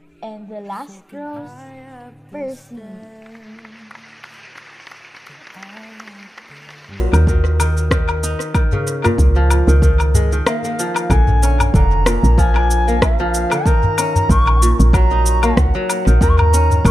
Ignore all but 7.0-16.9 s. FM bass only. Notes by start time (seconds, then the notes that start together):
7.13 D#2
9.18 C#2
9.67 C#2
11.10 A#1
11.74 F1
12.23 A#1
14.29 A#1
14.80 A#1
15.57 C#2
16.07 A#1
16.21 D#2
16.85 A#1